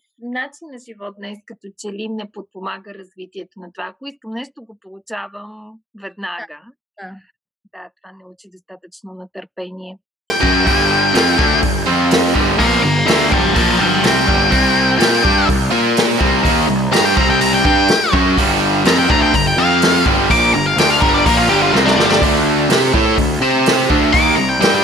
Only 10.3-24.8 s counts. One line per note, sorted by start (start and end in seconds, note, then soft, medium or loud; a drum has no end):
10.30 11.60 G5 loud
10.40 10.65 F#2 loud
10.40 10.65 F#3 medium
10.40 10.65 C#4 loud
10.40 10.66 F#4 loud
10.40 kick loud
10.65 11.12 G1 medium
10.65 11.13 G2 medium
10.65 11.14 D3 loud
10.65 11.13 G3 medium
10.65 kick medium
10.65 open hi-hat medium
11.14 11.37 F2 medium
11.14 11.37 F3 medium
11.14 11.38 C4 medium
11.14 11.38 F4 loud
11.14 snare loud
11.14 open hi-hat medium
11.37 11.62 D2 medium
11.37 11.61 D3 medium
11.37 11.62 A3 medium
11.37 11.62 D4 medium
11.37 kick loud
11.62 11.86 G1 medium
11.62 11.82 G2 medium
11.62 11.82 D3 medium
11.62 kick medium
11.62 open hi-hat medium
11.86 12.32 F2 medium
11.86 12.34 F3 medium
11.86 12.34 C4 loud
11.86 12.35 F4 loud
12.11 snare loud
12.11 open hi-hat medium
12.34 12.58 G1 loud
12.34 12.58 G2 medium
12.34 12.57 D3 loud
12.34 12.58 G3 medium
12.34 kick medium
12.58 12.82 A#1 medium
12.58 12.82 A#2 medium
12.58 12.83 F3 loud
12.58 12.83 A#3 loud
12.58 12.82 A#5 medium
12.58 12.83 D6 loud
12.58 kick medium
12.58 open hi-hat medium
12.82 13.06 G1 medium
12.82 13.02 G2 medium
12.82 13.02 D3 medium
12.82 13.06 A#5 medium
12.82 13.07 D6 medium
13.05 13.31 D2 medium
13.05 13.29 D3 medium
13.05 13.30 A3 loud
13.05 13.31 D4 medium
13.05 13.30 A#5 medium
13.05 13.32 D6 medium
13.05 snare loud
13.05 open hi-hat medium
13.30 13.54 G1 medium
13.30 13.54 G2 medium
13.30 13.54 D3 medium
13.30 13.54 G3 medium
13.30 13.55 F5 medium
13.30 kick loud
13.34 13.56 A5 medium
13.54 13.79 A#1 medium
13.54 13.78 A#2 medium
13.54 13.79 F3 medium
13.54 13.79 A#3 medium
13.54 13.79 F5 medium
13.54 kick loud
13.54 open hi-hat medium
13.58 13.81 A5 medium
13.79 14.03 G1 medium
13.79 14.03 G2 medium
13.79 14.03 D3 loud
13.79 14.03 G3 loud
13.79 14.03 F5 medium
13.83 14.05 A5 medium
14.03 14.27 C2 medium
14.03 14.27 C3 medium
14.03 14.27 G3 medium
14.03 14.28 C4 loud
14.03 15.46 G5 loud
14.03 snare loud
14.03 open hi-hat medium
14.27 14.51 G1 medium
14.27 14.51 G2 medium
14.27 14.50 D3 loud
14.27 14.50 G3 medium
14.27 kick loud
14.50 14.97 C2 medium
14.50 14.99 C3 medium
14.50 14.98 G3 medium
14.50 14.98 C4 loud
14.50 kick medium
14.50 open hi-hat soft
14.98 15.23 A#2 medium
14.98 15.22 A#3 medium
14.98 15.23 F4 loud
14.98 15.23 A#4 loud
14.98 snare loud
14.98 open hi-hat medium
15.22 15.47 G2 medium
15.22 15.46 G3 medium
15.22 15.47 D4 medium
15.22 15.47 G4 medium
15.22 kick loud
15.47 15.71 C2 medium
15.47 15.67 C3 medium
15.47 15.67 G3 medium
15.47 kick medium
15.47 open hi-hat medium
15.70 16.17 A#2 medium
15.70 16.19 A#3 medium
15.70 16.19 F4 loud
15.70 16.20 A#4 loud
15.97 snare loud
15.97 open hi-hat medium
16.19 16.43 C2 loud
16.19 16.42 C3 medium
16.19 16.43 G3 loud
16.19 16.43 C4 medium
16.19 kick loud
16.43 16.67 D#2 medium
16.43 16.67 D#3 loud
16.43 16.67 A#3 loud
16.43 16.68 D#4 medium
16.43 kick medium
16.43 open hi-hat medium
16.67 16.91 C2 medium
16.67 16.87 C3 medium
16.67 16.88 G3 medium
16.92 17.15 G2 loud
16.92 17.16 G3 medium
16.92 17.16 D4 loud
16.92 17.16 G4 loud
16.92 17.05 A#5 loud
16.92 snare loud
16.92 open hi-hat medium
17.05 17.17 G5 medium
17.16 17.62 C2 medium
17.16 17.64 C3 medium
17.16 17.63 G3 medium
17.16 17.65 C4 medium
17.16 17.29 A#5 loud
17.16 kick loud
17.30 17.41 G5 medium
17.41 17.53 A#5 medium
17.41 open hi-hat medium
17.54 17.65 G5 medium
17.65 17.87 G2 medium
17.65 17.88 G3 medium
17.65 17.89 D4 loud
17.65 17.89 G4 loud
17.65 18.12 G5 loud
17.65 kick loud
17.88 muted picked electric bass stroke soft
17.88 muted overdriven electric guitar stroke medium
17.88 snare loud
17.88 open hi-hat medium
18.13 18.36 F#2 loud
18.13 18.36 F#3 loud
18.13 18.36 C#4 loud
18.13 18.36 F#4 loud
18.13 kick loud
18.37 18.82 G1 medium
18.37 18.85 G2 medium
18.37 18.85 D3 loud
18.37 18.85 G3 loud
18.37 kick medium
18.37 open hi-hat medium
18.85 19.07 F2 medium
18.85 19.08 F3 loud
18.85 19.08 C4 loud
18.85 19.08 F4 medium
18.85 18.98 A#5 loud
18.85 snare loud
18.85 open hi-hat medium
18.99 19.10 G5 medium
19.08 19.32 D2 loud
19.08 19.32 D3 medium
19.08 19.32 A3 loud
19.08 19.32 D4 medium
19.08 19.21 A#5 loud
19.08 kick loud
19.22 19.35 G5 medium
19.34 19.56 G1 medium
19.34 19.53 G2 medium
19.34 19.53 D3 medium
19.34 19.46 A#5 medium
19.34 kick medium
19.34 open hi-hat medium
19.47 19.58 G5 loud
19.57 20.02 F2 loud
19.57 20.05 F3 loud
19.57 20.05 C4 loud
19.57 20.05 F4 loud
19.57 20.04 F5 loud
19.82 snare loud
19.82 open hi-hat medium
20.06 20.28 G1 loud
20.06 20.29 G2 medium
20.06 20.29 D3 loud
20.06 20.30 G3 loud
20.06 kick loud
20.29 20.52 A#1 loud
20.29 20.53 A#2 medium
20.29 20.53 F3 loud
20.29 20.53 A#3 loud
20.29 20.53 D6 loud
20.29 kick medium
20.29 open hi-hat medium
20.52 20.75 G1 medium
20.52 20.73 G2 soft
20.52 20.73 D3 medium
20.52 20.65 A#5 loud
20.66 20.79 F5 medium
20.76 20.99 D2 loud
20.76 21.01 D3 medium
20.76 21.02 A3 loud
20.76 21.02 D4 medium
20.76 20.90 G5 medium
20.76 snare loud
20.76 open hi-hat medium
20.90 21.01 F5 loud
21.01 21.24 G1 loud
21.01 21.25 G2 medium
21.01 21.25 D3 medium
21.01 21.25 G3 medium
21.01 21.13 A#4 loud
21.01 kick loud
21.14 21.25 D5 medium
21.26 21.48 A#1 medium
21.26 21.49 A#2 medium
21.26 21.49 F3 medium
21.26 21.49 A#3 medium
21.26 21.37 A#4 medium
21.26 kick loud
21.26 open hi-hat medium
21.37 21.49 F4 medium
21.48 21.71 G1 loud
21.48 21.72 G2 medium
21.48 21.73 D3 medium
21.48 21.72 G3 loud
21.48 21.61 G4 medium
21.62 21.73 F4 medium
21.72 21.95 C2 medium
21.72 21.96 C3 loud
21.72 21.96 G3 medium
21.72 21.97 C4 loud
21.72 snare medium
21.86 21.95 D4 medium
21.86 snare medium
21.96 22.19 G1 medium
21.96 22.20 G2 medium
21.96 22.20 D3 loud
21.96 22.21 G3 loud
21.96 22.20 D4 loud
21.96 snare medium
22.11 snare medium
22.21 22.66 D2 medium
22.21 22.69 D3 loud
22.21 22.69 A3 loud
22.21 22.69 D4 medium
22.21 kick loud
22.21 open hi-hat medium
22.69 22.92 C3 loud
22.69 22.93 C4 medium
22.69 22.93 G4 medium
22.69 22.93 C5 loud
22.69 snare loud
22.69 open hi-hat medium
22.93 23.16 A2 loud
22.93 23.16 A3 medium
22.93 23.17 E4 medium
22.93 23.17 A4 medium
22.93 kick loud
23.16 23.40 D2 medium
23.16 23.36 D3 medium
23.16 23.36 A3 medium
23.16 kick medium
23.16 open hi-hat medium
23.40 23.85 C3 medium
23.40 23.89 C4 medium
23.40 23.89 G4 loud
23.40 23.89 C5 loud
23.66 snare loud
23.66 open hi-hat medium
23.89 24.12 D2 loud
23.89 24.12 D3 medium
23.89 24.13 A3 medium
23.89 24.13 D4 loud
23.89 kick loud
24.13 24.36 D#2 medium
24.13 24.36 D#3 medium
24.13 24.37 A#3 loud
24.13 24.37 D#4 loud
24.13 24.36 D6 loud
24.13 kick loud
24.13 open hi-hat medium
24.36 24.59 C2 medium
24.36 24.56 C3 medium
24.36 24.56 G3 medium
24.36 24.49 A#5 medium
24.49 24.60 G5 medium
24.61 24.83 G2 loud
24.61 24.83 G3 medium
24.61 24.83 D4 medium
24.61 24.83 G4 loud
24.61 24.73 G5 medium
24.61 snare loud
24.61 open hi-hat medium
24.75 24.83 G5 loud